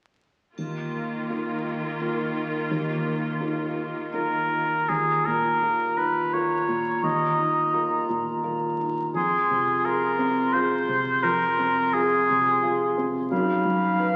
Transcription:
0.57 felt piano D#2, cello section D#3, viola section A#3 F4, triangle
1.30 felt piano D#4 F4 A#4
2.01 felt piano D#4 F4 A#4
2.71 felt piano D#2
3.40 felt piano D#4 F4 A#4
4.13 felt piano D#4 F4 A#4, oboe A#4
4.88 felt piano D#2, clarinet F4, oboe G#4, flute A#5
5.25 felt piano A#2, oboe A#4
5.62 felt piano F4 A#4
5.97 felt piano D#4, oboe B4
6.33 felt piano F4 A#4, oboe C#5
6.68 felt piano A#2
7.03 felt piano D#2, oboe D#5
7.38 felt piano D#4
7.74 felt piano F4 A#4
8.09 felt piano A#2
8.43 felt piano F4 A#4
8.80 felt piano D#4
9.14 felt piano F2, clarinet F4, oboe G#4, flute C6
9.50 felt piano C3
9.85 felt piano F4 G#4, oboe A#4
10.19 felt piano C4
10.53 felt piano F4 G#4, oboe C5
10.88 felt piano C3
11.23 felt piano F2, oboe A#4
11.59 felt piano C4
11.93 felt piano F4 G#4, oboe G#4
12.29 felt piano C3
12.63 felt piano F4 G#4
12.98 felt piano C4
13.31 felt piano F#2, clarinet D#4, oboe F5, flute B5
13.65 felt piano F#3
14.00 felt piano D#4 B4

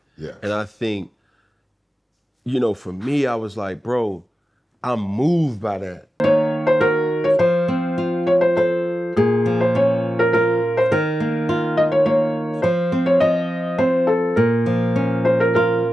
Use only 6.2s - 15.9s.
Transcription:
Already playing: nylon-string guitar D#3 A#3
6.24 nylon-string guitar D#4, felt piano C#5
6.67 felt piano C5
6.81 nylon-string guitar F#4, felt piano A#4
7.24 felt piano C#5
7.39 nylon-string guitar F3, felt piano C5
7.68 nylon-string guitar C4
7.98 nylon-string guitar F4
8.27 felt piano C#5
8.41 felt piano C5
8.57 nylon-string guitar A4, felt piano C5
9.16 nylon-string guitar A#2, felt piano G#4
9.46 nylon-string guitar F3
9.61 felt piano C5
9.75 nylon-string guitar C#4, felt piano C#5
10.19 felt piano A#4
10.33 nylon-string guitar F4, felt piano A#4
10.77 felt piano C5
10.92 nylon-string guitar D#3, felt piano A#4
11.20 nylon-string guitar A#3
11.49 nylon-string guitar F4
11.77 felt piano D#5
11.92 felt piano C#5
12.06 nylon-string guitar A#3, felt piano C#5
12.62 nylon-string guitar F3, felt piano C5
12.92 nylon-string guitar C4
13.06 felt piano C#5
13.20 nylon-string guitar F3, felt piano D#5
13.78 nylon-string guitar C4, felt piano C5
14.07 felt piano A4
14.36 nylon-string guitar A#2, felt piano A#4
14.66 nylon-string guitar F3
14.96 nylon-string guitar C#4
15.25 felt piano C5
15.40 felt piano A#4
15.55 nylon-string guitar F4, felt piano A#4

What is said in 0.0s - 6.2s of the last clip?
Yeah. And I think, you know, for me, I was like, bro, I'm moved by that.